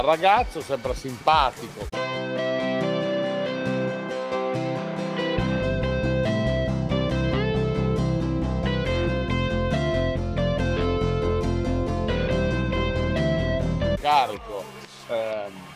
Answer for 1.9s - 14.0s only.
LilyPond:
<<
  \new Staff \with { instrumentName = "Electric slide guitar" } { \time 4/4 \key c \major \tempo 4 = 139 c''4 e''4 d''4. c''8~ | c''2~ c''8 r4 b'8 | c''4 c''4 e''4 r8 d''8 | c''8 a'4. r4. b'8 |
c''4 c''4 e''4 r8 d''8 | c''8 a'4. r4. b'8 | c''4 c''4 e''4 r8 d''8 | }
  \new Staff \with { instrumentName = "Twelve-string acoustic guitar" } { \time 4/4 \key c \major <c e g c' e' c''>8 <g c' e' c''>8 <g c' e' c''>8 <g c' e' c''>8 <c e g c' e' c''>8 <g c' e' c''>8 <g c' e' c''>8 <g c' e' c''>8 | <c e g c' e' c''>8 <g c' e' c''>8 <g c' e' c''>8 <g c' e' c''>8 <c e g c' e' c''>8 <g c' e' c''>8 <g c' e' c''>8 <g c' e' c''>8 | <c e g c' e' c''>8 <g c' e' c''>8 <g c' e' c''>8 <g c' e' c''>8 <c e g c' e' c''>8 <g c' e' c''>8 <g c' e' c''>8 <g c' e' c''>8 | <c e g c' e' c''>8 <g c' e' c''>8 <g c' e' c''>8 <g c' e' c''>8 <c e g c' e' c''>8 <g c' e' c''>8 <g c' e' c''>8 <g c' e' c''>8 |
<f a c' f' c''>8 <c' f' c''>8 <a c' f' c''>8 <c' f' c''>8 <f a c' f' c''>8 <c' f' c''>8 <a c' f' c''>8 <c' f' c''>8 | <f a c' f' c''>8 <c' f' c''>8 <a c' f' c''>8 <c' f' c''>8 <f a c' f' c''>8 <c' f' c''>8 <a c' f' c''>8 <c' e' c''>8 | <e g c' e' c''>8 <c' e' c''>8 <g c' e' c''>8 <c' e' c''>8 <e g c' e' c''>8 <c' e' c''>8 <g c' e' c''>8 <c' e' c''>8 | }
  \new Staff \with { instrumentName = "Overdriven electric guitar" } { \clef bass \time 4/4 \key c \major c4 c'8 g'8 c'8 e8 c'8 g8 | c4 c'8 g'8 c'8 e8 c'8 g8 | <c e g>8 <c e>8 <c e>8 <c e>8 <c e>8 <c e>8 <c e>8 <c e>8 | <c e>8 <c e>8 <c e>8 <c e>8 <c e>8 <c e>8 <c e>8 <c e>8 |
<f, c f>8 <f, c>8 <f, c>8 <f, c>8 <f, c>8 <f, c>8 <f, c>8 <f, c>8 | <f, c>8 <f, c>8 <f, c>8 <f, c>8 <f, c>8 <f, c>8 <f, c>8 <e g c'>8 | <e g>8 <e g>8 <e g>8 <e g>8 <e g>8 <e g>8 <e g>8 <e g>8 | }
  \new Staff \with { instrumentName = "Fingered electric bass" } { \clef bass \time 4/4 \key c \major r1 | r1 | c,8 g,,8 c,8 c,8 a,8 c,8 c,8 c,8 | c,8 c,8 c,8 c,8 c,8 c,8 c,8 c,8 |
f,,8 c,8 f,,8 f,,8 d,8 f,,8 f,,8 f,,8 | f,,8 f,,8 f,,8 f,,8 f,,8 f,,8 f,,8 e,,8 | e,,8 b,,8 e,,8 e,,8 d,8 e,,8 e,,8 e,,8 | }
>>